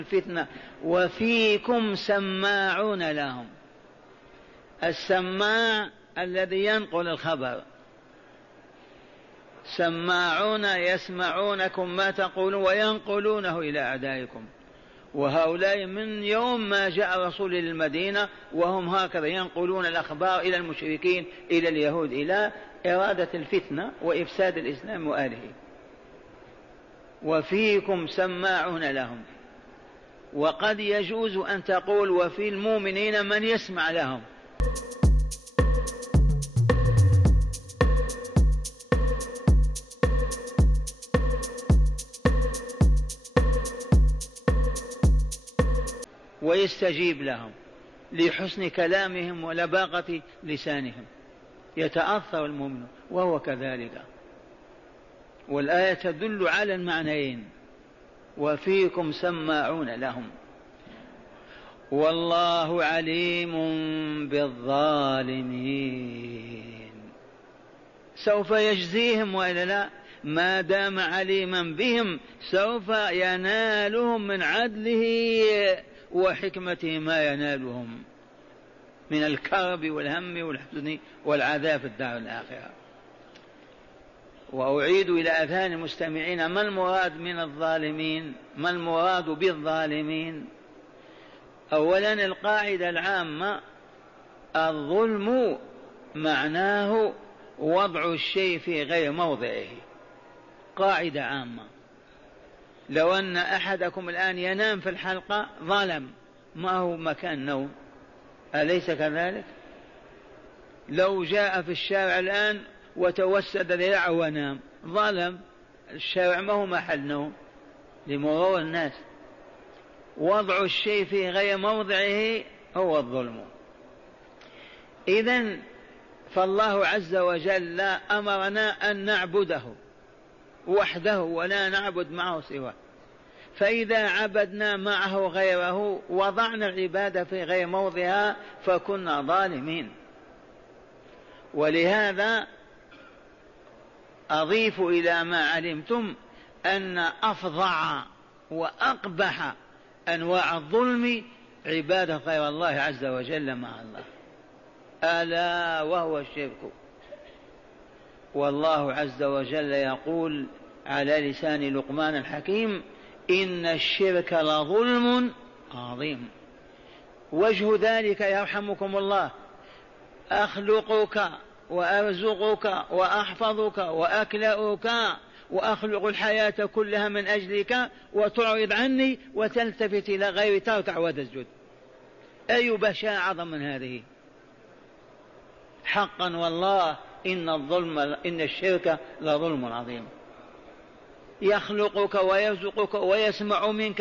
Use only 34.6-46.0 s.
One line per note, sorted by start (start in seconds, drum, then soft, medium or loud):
34.63 cabasa soft
34.76 cabasa medium
34.91 cabasa soft
35.03 kick loud
35.03 cabasa soft
35.19 cabasa soft
35.32 cabasa medium
35.47 cabasa soft
35.59 kick loud
35.59 cross-stick medium
35.59 cabasa soft
35.74 cabasa soft
35.87 cabasa medium
36.02 cabasa soft
36.14 kick medium
36.14 high tom medium
36.14 cabasa soft
36.29 high tom soft
36.29 cabasa soft
36.43 cabasa medium
36.56 mid tom medium
36.56 cabasa soft
36.70 kick medium
36.70 cross-stick loud
36.70 mid tom medium
36.70 cabasa soft
36.85 mid tom medium
36.85 cabasa soft
36.97 mid tom medium
36.97 cabasa medium
37.12 mid tom medium
37.12 cabasa soft
37.25 kick loud
37.25 cabasa soft
37.41 cabasa soft
37.54 cabasa medium
37.69 cabasa soft
37.81 kick loud
37.81 cross-stick loud
37.81 cabasa soft
37.97 cabasa soft
38.09 cabasa medium
38.25 cabasa soft
38.36 kick medium
38.36 cabasa soft
38.52 cabasa soft
38.65 cabasa medium
38.80 cabasa soft
38.92 kick loud
38.92 cross-stick loud
38.92 cabasa soft
39.07 cabasa soft
39.21 cabasa medium
39.35 cabasa soft
39.48 kick loud
39.48 cabasa soft
39.63 cabasa soft
39.76 cabasa medium
39.91 cabasa soft
40.03 kick loud
40.03 cross-stick loud
40.03 cabasa soft
40.19 cabasa soft
40.32 cabasa medium
40.47 cabasa soft
40.59 kick loud
40.59 cabasa soft
40.75 cabasa soft
40.87 cabasa medium
41.02 cabasa soft
41.14 kick medium
41.14 cross-stick loud
41.14 cabasa soft
41.30 cabasa soft
41.43 cabasa medium
41.58 cabasa soft
41.70 kick loud
41.70 cabasa soft
41.86 cabasa soft
41.99 cabasa medium
42.14 cabasa soft
42.25 kick loud
42.25 cross-stick loud
42.25 cabasa soft
42.42 cabasa soft
42.54 cabasa medium
42.69 cabasa soft
42.81 kick loud
42.81 cabasa soft
42.97 cabasa soft
43.10 cabasa medium
43.25 cabasa soft
43.37 kick loud
43.37 cross-stick loud
43.37 cabasa soft
43.53 cabasa soft
43.65 cabasa medium
43.80 cabasa soft
43.92 kick loud
43.92 cabasa soft
44.08 cabasa soft
44.21 cabasa medium
44.36 cabasa soft
44.48 kick loud
44.48 cross-stick medium
44.48 cabasa soft
44.64 cabasa soft
44.76 cabasa medium
44.91 cabasa soft
45.03 kick medium
45.03 cabasa soft
45.19 cabasa soft
45.32 cabasa medium
45.47 cabasa soft
45.59 kick loud
45.59 cross-stick medium
45.59 cabasa soft
45.75 cabasa soft
45.88 cabasa medium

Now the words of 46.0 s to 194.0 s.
ويستجيب لهم لحسن كلامهم ولباقة لسانهم. يتأثر المؤمن وهو كذلك. والآية تدل على المعنيين وفيكم سماعون لهم. والله عليم بالظالمين. سوف يجزيهم وإلا لا؟ ما دام عليما بهم سوف ينالهم من عدله وحكمته ما ينالهم من الكرب والهم والحزن والعذاب في الدار الآخرة. وأعيد إلى أذهان المستمعين ما المراد من الظالمين؟ ما المراد بالظالمين؟ أولا القاعدة العامة الظلم معناه وضع الشيء في غير موضعه. قاعدة عامة. لو أن أحدكم الآن ينام في الحلقة ظلم ما هو مكان نوم؟ أليس كذلك؟ لو جاء في الشارع الآن وتوسد ذراعه ونام. ظلم. الشارع ما هو محل نوم. لمرور الناس. وضع الشيء في غير موضعه هو الظلم. إذا فالله عز وجل أمرنا أن نعبده وحده ولا نعبد معه سواه. فإذا عبدنا معه غيره وضعنا العبادة في غير موضعها فكنا ظالمين. ولهذا أضيف إلى ما علمتم أن أفظع وأقبح أنواع الظلم عبادة غير الله عز وجل مع الله. ألا وهو الشرك. والله عز وجل يقول على لسان لقمان الحكيم إن الشرك لظلم عظيم. وجه ذلك يرحمكم الله. أخلقك وأرزقك وأحفظك وأكلأك وأخلق الحياة كلها من أجلك وتعرض عني وتلتفت إلى غير تركع وتسجد أي بشاء أعظم من هذه؟ حقا والله إن الظلم إن الشرك لظلم عظيم. يخلقك ويرزقك ويسمع منك